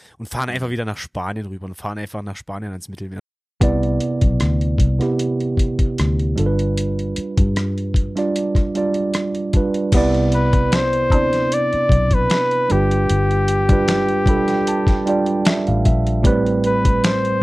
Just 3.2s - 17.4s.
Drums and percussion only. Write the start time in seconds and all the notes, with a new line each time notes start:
3.61 kick, closed hi-hat
3.83 closed hi-hat
4.00 closed hi-hat
4.21 kick, closed hi-hat
4.40 cross-stick, closed hi-hat
4.61 closed hi-hat
4.78 kick, closed hi-hat
5.01 cross-stick, closed hi-hat
5.19 closed hi-hat
5.40 closed hi-hat
5.57 kick, closed hi-hat
5.79 kick, closed hi-hat
5.98 cross-stick, closed hi-hat
6.19 closed hi-hat
6.38 closed hi-hat
6.59 closed hi-hat
6.77 closed hi-hat
6.99 closed hi-hat
7.16 closed hi-hat
7.37 kick, closed hi-hat
7.56 cross-stick, closed hi-hat
7.78 closed hi-hat
7.94 kick, closed hi-hat
8.17 cross-stick, closed hi-hat
8.36 closed hi-hat
8.55 kick, cross-stick, closed hi-hat
8.75 closed hi-hat
8.94 closed hi-hat
9.14 cross-stick, closed hi-hat
9.35 closed hi-hat
9.53 kick, closed hi-hat
9.74 closed hi-hat
9.92 kick, closed hi-hat, crash
10.14 closed hi-hat
10.32 closed hi-hat
10.53 kick, closed hi-hat
10.72 finger snap, snare, closed hi-hat
10.93 closed hi-hat
11.10 kick, closed hi-hat
11.33 snare, closed hi-hat
11.52 closed hi-hat
11.73 closed hi-hat
11.89 kick, closed hi-hat
12.11 kick, closed hi-hat
12.30 finger snap, snare, closed hi-hat
12.51 closed hi-hat
12.70 closed hi-hat
12.91 closed hi-hat
13.09 closed hi-hat
13.31 closed hi-hat
13.48 closed hi-hat
13.69 kick, closed hi-hat
13.88 finger snap, snare, closed hi-hat
14.09 closed hi-hat
14.26 kick, closed hi-hat
14.48 snare, closed hi-hat
14.67 closed hi-hat
14.87 kick, snare, closed hi-hat
15.07 closed hi-hat
15.26 closed hi-hat
15.45 finger snap, snare, closed hi-hat
15.67 closed hi-hat
15.85 kick, closed hi-hat
16.07 closed hi-hat
16.24 kick, closed hi-hat
16.46 closed hi-hat
16.64 closed hi-hat
16.85 kick, closed hi-hat
17.04 finger snap, snare, closed hi-hat
17.25 closed hi-hat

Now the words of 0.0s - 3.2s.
Und fahren einfach wieder nach Spanien rüber und fahren einfach nach Spanien ans Mittelmeer.